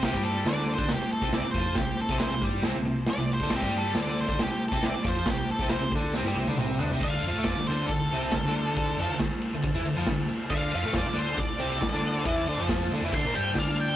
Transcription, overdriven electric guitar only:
\new Staff \with { instrumentName = "Overdriven electric guitar" } { \clef bass \time 4/4 \key d \minor \tempo 4 = 138 <c c'>16 <g g'>8. <d d'>8. <d d'>16 c16 r8 <c c'>8 r16 <f f'>8 | c8 r16 <c c'>8 c16 <g g'>8 <c c'>16 c16 c8 r16 c8 <d d'>16 | <c c'>16 <g g'>8. <d d'>8. <d d'>16 c16 r8 <c c'>8 r16 <f f'>8 | c8 r16 <c c'>8 c16 <d d'>8 <c c'>16 <g g'>16 <c c'>16 <d d'>16 <c c'>8 <d d'>16 <c c'>16 |
<d d'>8 <f f'>16 <a a'>16 <f f'>16 d16 <d d'>8 d8 <c c'>8 d16 <d d'>8.~ | <d d'>8 <f f'>16 d8 r8 d16 d16 <e e'>16 d16 <f f'>16 d8 r8 | <d d'>8 <f f'>16 <a a'>16 <f f'>16 d16 <d d'>8 d8 <c c'>8 d16 <d d'>8. | <e e'>8 <d d'>16 <f f'>8. <d d'>16 <e e'>16 <d d'>16 <bes bes'>16 <g g'>8 <d' d''>4 | }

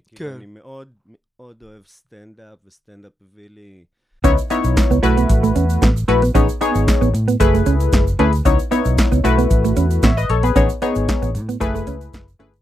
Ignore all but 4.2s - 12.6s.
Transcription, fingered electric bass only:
\new Staff \with { instrumentName = "Fingered electric bass" } { \clef bass \time 4/4 \key fis \dorian \tempo 4 = 114 cis,16 r8 b,,16 r16 cis,16 b,,8 a,,8 e,8 a,,8 ais,,8 | a,,16 r8 gis,,16 r16 a,,16 a,8 fis,,8 cis,8 fis,,8 d,8 | cis,16 r8 b,,16 r16 cis,16 b,,8 a,,8 e,8 a,,8 ais,,8 | a,,16 r8 gis,,16 r16 a,,16 a,8 fis,,8 cis,8 fis,,8 g,,8 | }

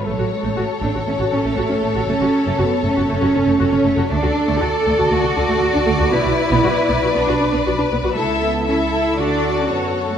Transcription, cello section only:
\new Staff \with { instrumentName = "Cello section" } { \time 4/4 \key fis \minor \tempo 4 = 118 fis8 gis8 a8 d'8 cis'8 cis'8 a4 | cis'4 b8 cis'8 cis'4 cis'4 | \key d \lydian d'4 a'4 fis'2 | e'2 d'4 r4 |
a8 b8 cis'8 e'8 d'8. cis'16 b8. a16 | }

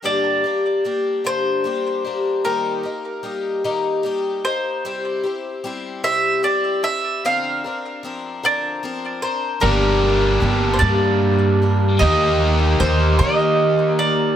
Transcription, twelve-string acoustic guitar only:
\new Staff \with { instrumentName = "Twelve-string acoustic guitar" } { \time 6/8 \key g \minor \tempo 4. = 50 <g, d g bes d' g'>8 <g bes d' g'>8 <g bes d' g'>8 <g, d g bes d' g'>8 <g bes d' g'>8 <g bes d' g'>8 | <ees g bes ees' g'>8 <bes ees' g'>8 <g bes ees' g'>8 <ees g bes ees' g'>8 <g bes ees' g'>8 <bes ees' g'>8 | <c g c' e' g'>8 <c' e' g'>8 <g c' e' g'>8 <c g c' e' g'>8 <g c' e' g'>8 <c' e' g'>8 | <d f c' d' bes'>8 <c' d' bes'>8 <f c' d' bes'>8 <d f c' d' bes'>8 <f c' d' bes'>8 <c' d' bes'>8 |
<g, d g bes d' g'>4 <g bes d' g'>8 <g, d g bes d' g'>4 <g bes d' g'>8 | <ees g bes ees' g'>4 <g bes ees' g'>8 <ees g bes ees' g'>4 <bes ees' g'>8 | }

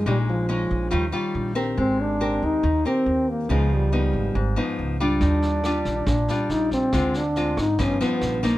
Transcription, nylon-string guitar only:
\new Staff \with { instrumentName = "Nylon-string guitar" } { \time 4/4 \key ees \major \tempo 4 = 140 << { <aes des' ees'>4 <aes des' ees'>4 <g des' f'>8 <g des' f'>4 <c' g' bes'>8~ | <c' g' bes'>4 <c' g' bes'>4 r8 <c' g' bes'>4. | <f ces' ees'>4 <f ces' ees'>4 r8 <f ces' ees'>4 <g d' f'>8~ | <g d' f'>4 <g d' f'>4 r8 <g d' f'>4. |
<aes c' f'>8 r8 <aes c' f'>8 r8 <f b dis'>8 <f b dis'>4 <f ais dis'>8 | } \\ { bes,2 ees2 | aes2 ees2 | des2 aes,2 | ees2 bes,2 |
d2 g,2 | } >> }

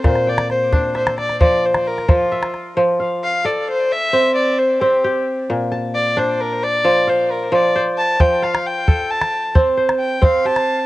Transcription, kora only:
<<
  \new Staff \with { instrumentName = "Kora" } { \time 12/8 \key f \major \tempo 4. = 88 bes'8 g''4. e''4. r4. e''4~ | e''8 f''4. r2. g'4~ | g'8 a''4. r4. f''4. c''4~ | c''8 f''4. r4. c''4. g'4 | }
  \new Staff \with { instrumentName = "Kora" } { \clef bass \time 12/8 \key f \major bes,4 r8 d'4 r8 f4 r8 f4 r8 | f4 r8 a'4 r8 c'4 r8 c'4 r8 | bes,4 r8 d'4 r8 f4 r8 f4 r8 | f4 r8 a'4 r8 c'4 r8 c'4 r8 | }
>>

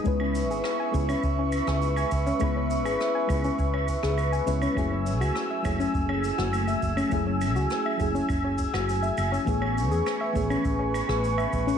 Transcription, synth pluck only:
\new Staff \with { instrumentName = "Synth pluck" } { \time 4/4 \key cis \minor \tempo 4 = 102 r16 cis'16 r16 gis'16 r16 gis''16 r16 cis'16 r16 cis'16 r16 gis'16 r16 gis''16 r16 cis'16 | r16 cis'16 r16 gis'16 r16 gis''16 r16 cis'16 r16 cis'16 r16 gis'16 r16 gis''16 r16 cis'16 | r16 cis'16 r16 fis'16 r16 e''16 r16 cis'16 r16 cis'16 r16 fis'16 r16 e''16 r16 cis'16 | r16 cis'16 r16 fis'16 r16 e''16 r16 cis'16 r16 cis'16 r16 fis'16 r16 e''16 r16 cis'16 |
r16 cis'16 r16 gis'16 r16 e''16 r16 cis'16 r16 cis'16 r16 gis'16 r16 e''16 r16 cis'16 | }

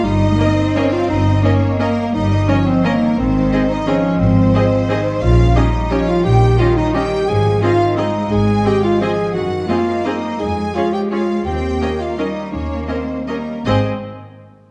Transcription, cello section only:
\new Staff \with { instrumentName = "Cello section" } { \clef bass \time 3/4 \key aes \major \tempo 4 = 171 g4 c'2~ | c'4 bes2 | g4 f4 ees4 | ees2 f4~ |
f2 ees4 | des4 g4 f4 | ees2. | f4 ees4 aes4~ |
aes2 f4 | ees4 bes2 | aes4 aes2 | c'4 bes4 g4 |
bes2 g8 r8 | aes,8 r2 r8 | }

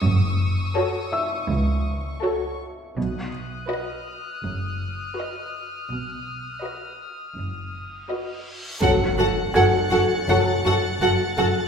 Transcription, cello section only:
\new Staff \with { instrumentName = "Cello section" } { \clef bass \time 4/4 \key fis \dorian \tempo 4 = 82 fis,4 r4 cis,4 r4 | b,4 r4 fis,4 r4 | b,4 r4 fis,4 r4 | fis,8 fis,8 fis,8 fis,8 fis,8 fis,8 fis,8 fis,8 | }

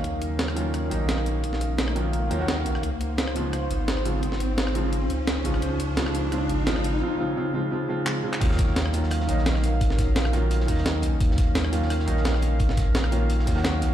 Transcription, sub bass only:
\new Staff \with { instrumentName = "Sub bass" } { \clef bass \time 4/4 \key ees \dorian \tempo 4 = 172 ees,2~ ees,8 bes,,4.~ | bes,,2~ bes,,8 ees,4 bes,,8 | des,2~ des,8 aes,,4.~ | aes,,2~ aes,,8 des,4 aes,,8 |
des,2~ des,8 aes,,4. | r1 | ees,2~ ees,8 bes,,4.~ | bes,,2~ bes,,8 ees,4 bes,,8 |
ees,2~ ees,8 bes,,4.~ | bes,,2~ bes,,8 ees,4 bes,,8 | }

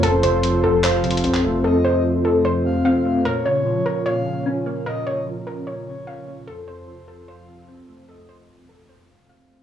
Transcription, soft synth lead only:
\new Staff \with { instrumentName = "Soft synth lead" } { \time 4/4 \key f \phrygian \tempo 4 = 149 c''2 f''4 r4 | ees''4 r4. f''4. | des''2 f''4 r4 | ees''4 r4. des''4. |
c''2 f''4 r4 | ees''4 r4. f''4. | }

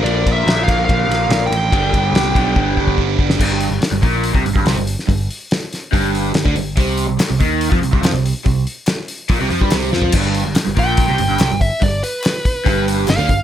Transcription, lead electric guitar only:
\new Staff \with { instrumentName = "Lead electric guitar" } { \time 4/4 \key c \major \tempo 4 = 143 d''8. e''8. f''8 f''4. g''8~ | g''2. r4 | r1 | r1 |
r1 | r1 | r4. g''2 e''8 | d''8 b'2 r8 f''4 | }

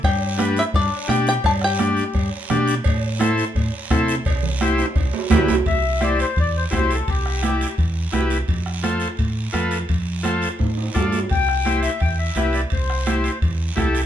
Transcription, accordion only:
\new Staff \with { instrumentName = "Accordion" } { \time 4/4 \key c \major \tempo 4 = 170 g'4 r8 e'8 d'4 g'8 g'8 | d''8 g'2 r4. | r1 | r1 |
e''4 d''8 c''8 d''8 c''8 c''8 a'8 | g'2 r2 | r1 | r1 |
g''4. e''8 g''8 e''8 e''8 d''8 | c''2 r2 | }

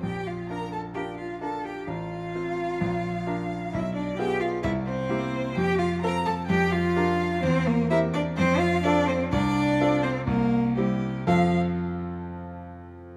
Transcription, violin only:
\new Staff \with { instrumentName = "Violin" } { \time 4/4 \key f \major \tempo 4 = 128 g''8 f''8 bes''8 a''8 g''8 f''8 a''8 g''8 | f''1 | e''8 d''8 g''8 f''8 e''8 c''4. | g''8 f''8 bes''8 a''8 g''8 f''4. |
c''8 bes'8 e''8 d''8 c''8 f''8 d''8 c''8 | d''4. c''8 bes'4 g'4 | f''8 r2. r8 | }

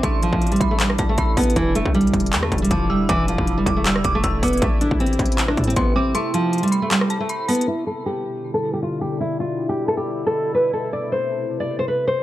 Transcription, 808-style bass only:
\new Staff \with { instrumentName = "808-style bass" } { \clef bass \time 4/4 \key e \phrygian \tempo 4 = 157 a,,8. a,,8. a,,4 a,,8 a,,8 a,,8 | e,,8. b,,8. e,,8 e,8 e,,8 e,,4 | e,,8. e,,8 f,,16 e,,4 e,,8 e,,8 e,,8 | a,,8. a,,8. a,,4 a,8 a,,4 |
r1 | r1 | r1 | r1 | }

